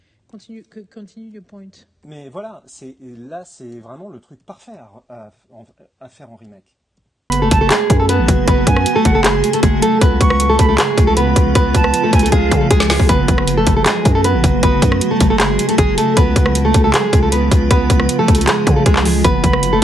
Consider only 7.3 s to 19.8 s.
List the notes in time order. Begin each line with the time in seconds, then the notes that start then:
Already playing: F#1 C#3 F#3 A3 F#4 B5
7.32 closed hi-hat
7.42 A3 A4
7.51 F#1 A5, kick, closed hi-hat
7.61 A3 A4
7.70 G#3 G#4, clap, closed hi-hat
7.90 F#2, kick, closed hi-hat
8.00 A3 A4
8.09 B3 B4, closed hi-hat
8.19 A1
8.28 F#1, kick, closed hi-hat
8.48 F#1 B3 B4, kick, closed hi-hat
8.67 F#2 G#5, kick, closed hi-hat
8.76 cross-stick
8.86 closed hi-hat
8.96 A3 A4
9.05 F#1 F#5, kick, closed hi-hat
9.15 A3 A4
9.24 G#3 G#4, clap, closed hi-hat
9.44 closed hi-hat
9.53 A3 A4, closed hi-hat
9.63 F#1 G#3 G#4, kick, closed hi-hat
9.82 A3 A4, closed hi-hat
10.01 C#2 F3 G#3 B3 F4 B4, kick, closed hi-hat
10.21 C#2 C#6, kick, closed hi-hat
10.30 cross-stick
10.40 closed hi-hat
10.49 A3 A4
10.59 C#2 B5, kick, closed hi-hat
10.69 A3 A4
10.78 G#3 G#4, clap, closed hi-hat
10.98 C#2, kick, closed hi-hat
11.07 A3 A4
11.17 B3 B4, closed hi-hat
11.36 C#2, kick, closed hi-hat
11.55 C#2 B3 B4, kick, closed hi-hat
11.74 C#2 A5, kick, closed hi-hat
11.84 cross-stick
11.94 closed hi-hat
12.04 A3 A4
12.13 C#2 G#5, kick, closed hi-hat
12.19 A4, closed hi-hat
12.24 A3, closed hi-hat
12.32 C#2 G#3 G#4 F5, kick, closed hi-hat
12.51 C#3, kick, closed hi-hat
12.61 A3 A4
12.71 C#2 G#3 G#4, kick, closed hi-hat
12.80 snare
12.90 G#3 G#4, snare, open hi-hat
13.00 C#2, kick
13.09 F#1 C#3 F#3 A3 B3 F#4 B4, kick, closed hi-hat
13.28 F#1, kick, closed hi-hat
13.38 cross-stick
13.48 closed hi-hat
13.57 A3 A4
13.67 F#1, kick, closed hi-hat
13.77 A3 A4
13.86 G#3 G#4, clap, closed hi-hat
14.05 F#2, kick, closed hi-hat
14.15 A3 A4
14.24 B3 B4, closed hi-hat
14.34 A1
14.44 F#1, kick, closed hi-hat
14.63 F#1 B3 B4, kick, closed hi-hat
14.82 F#2, kick, closed hi-hat
14.92 cross-stick
15.01 closed hi-hat
15.11 A3 A4
15.20 F#1, kick, closed hi-hat
15.30 A3 A4
15.39 G#3 G#4, clap, closed hi-hat
15.59 closed hi-hat
15.69 A3 A4, closed hi-hat
15.78 F#1 G#3 G#4, kick, closed hi-hat
15.98 A3 A4, closed hi-hat
16.17 C#2 F3 G#3 B3 F4 B4, kick, closed hi-hat
16.36 C#2, kick, closed hi-hat
16.46 cross-stick
16.55 closed hi-hat
16.65 A3 A4
16.74 C#2, kick, closed hi-hat
16.84 A3 A4
16.94 G#3 G#4, clap, closed hi-hat
17.13 C#2, kick, closed hi-hat
17.23 A3 A4
17.32 B3 B4, closed hi-hat
17.51 C#2, kick, closed hi-hat
17.71 C#2 B3 B4, kick, closed hi-hat
17.90 C#2, kick, closed hi-hat
18.00 cross-stick
18.09 closed hi-hat
18.19 A3 A4
18.28 C#2, kick, closed hi-hat
18.35 A4, closed hi-hat
18.39 A3, closed hi-hat
18.47 G#3 G#4, clap, closed hi-hat
18.67 C#3, kick, closed hi-hat
18.76 A3 A4
18.86 C#2 G#3 G#4, kick, closed hi-hat
18.96 clap
19.05 G#3 G#4, open hi-hat
19.24 F#1 B3 B4, kick, closed hi-hat
19.43 F#1 B5, kick, closed hi-hat
19.53 cross-stick
19.63 closed hi-hat
19.73 A3 A4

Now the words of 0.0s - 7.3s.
continue, que, continue le point. Mais voilà, c'est là c'est vraiment le truc parfait à, à faire en remake.